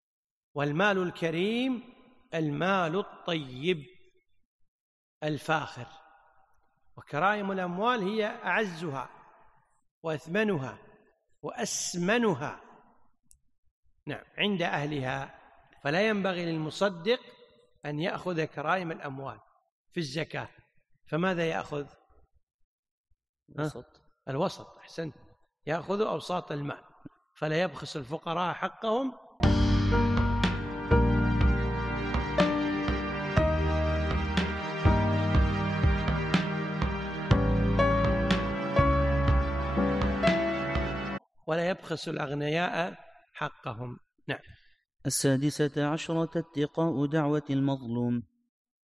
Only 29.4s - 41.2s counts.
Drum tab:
CC |x---------------|----------------|----------------|
SD |----o-------o---|----o-------o---|----o-------o---|
FT |o--o----o--o--o-|o--o----o--o--o-|o--o----o--o--o-|
BD |o-----o-o-------|o-----o-o-o-----|o-----o-o-------|